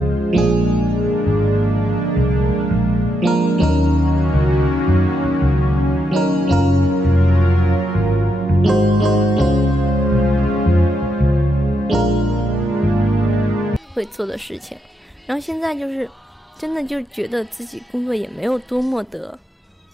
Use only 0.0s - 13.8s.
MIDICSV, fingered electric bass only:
0, 0, Header, 1, 3, 480
1, 0, Start_track
1, 0, Tempo, 722892
1, 473, Time_signature, 4, 2, 24, 8
1, 9139, End_track
2, 0, Start_track
2, 0, Title_t, "Fingered electric bass"
2, 0, Program_c, 0, 33
2, 0, Note_on_c, 0, 37, 80
2, 88, Note_off_c, 0, 37, 0
2, 237, Note_on_c, 0, 34, 88
2, 688, Note_off_c, 0, 34, 0
2, 837, Note_on_c, 0, 32, 78
2, 1288, Note_off_c, 0, 32, 0
2, 1436, Note_on_c, 0, 36, 91
2, 1653, Note_off_c, 0, 36, 0
2, 1796, Note_on_c, 0, 34, 81
2, 2013, Note_off_c, 0, 34, 0
2, 2396, Note_on_c, 0, 39, 106
2, 2848, Note_off_c, 0, 39, 0
2, 2876, Note_on_c, 0, 37, 93
2, 3094, Note_off_c, 0, 37, 0
2, 3236, Note_on_c, 0, 42, 83
2, 3344, Note_off_c, 0, 42, 0
2, 3596, Note_on_c, 0, 37, 90
2, 3928, Note_off_c, 0, 37, 0
2, 4317, Note_on_c, 0, 30, 100
2, 4534, Note_off_c, 0, 30, 0
2, 4676, Note_on_c, 0, 29, 89
2, 5128, Note_off_c, 0, 29, 0
2, 5276, Note_on_c, 0, 32, 84
2, 5493, Note_off_c, 0, 32, 0
2, 5636, Note_on_c, 0, 30, 94
2, 5755, Note_off_c, 0, 30, 0
2, 5755, Note_on_c, 0, 32, 101
2, 6208, Note_off_c, 0, 32, 0
2, 6236, Note_on_c, 0, 37, 101
2, 6688, Note_off_c, 0, 37, 0
2, 6716, Note_on_c, 0, 36, 88
2, 6933, Note_off_c, 0, 36, 0
2, 7076, Note_on_c, 0, 41, 79
2, 7184, Note_off_c, 0, 41, 0
2, 7436, Note_on_c, 0, 37, 82
2, 7768, Note_off_c, 0, 37, 0
2, 7916, Note_on_c, 0, 34, 97
2, 8368, Note_off_c, 0, 34, 0
2, 8517, Note_on_c, 0, 32, 82
2, 8968, Note_off_c, 0, 32, 0
2, 9117, Note_on_c, 0, 36, 94
2, 9139, Note_off_c, 0, 36, 0
2, 9139, End_track
3, 0, Start_track
3, 0, Title_t, "Muted fingered electric bass strokes"
3, 3477, Note_on_c, 9, 29, 44
3, 3543, Note_off_c, 9, 29, 0
3, 7316, Note_on_c, 9, 29, 44
3, 7382, Note_off_c, 9, 29, 0
3, 9139, End_track
0, 0, End_of_file